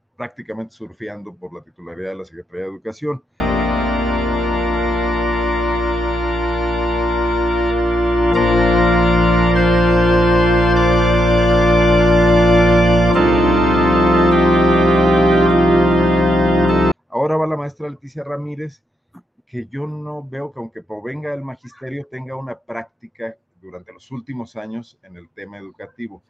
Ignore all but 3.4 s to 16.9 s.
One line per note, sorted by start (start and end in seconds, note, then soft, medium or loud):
3.40 8.31 A#1 medium
3.40 8.31 A#2 medium
3.40 8.31 A#3 soft
3.40 8.31 D4 soft
3.40 8.31 F4 soft
3.40 7.70 A#4 medium
8.35 13.10 A#1 medium
8.35 13.10 A#2 medium
8.35 13.10 F3 medium
8.35 13.10 D4 medium
8.35 13.10 F4 medium
8.35 9.51 A#4 loud
9.56 10.72 C5 medium
10.76 13.10 D5 loud
13.15 16.92 C2 medium
13.15 16.92 C3 medium
13.15 16.92 F3 medium
13.15 16.92 D#4 medium
13.15 15.48 F4 medium
13.15 14.28 A4 loud
14.32 15.45 G4 loud
15.50 16.64 F4 medium
16.69 16.92 A4 loud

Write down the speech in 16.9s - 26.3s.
Ahora va la maestra Leticia Ramírez, que yo no veo que aunque provenga del magisterio tenga una práctica durante los últimos años en el tema educativo.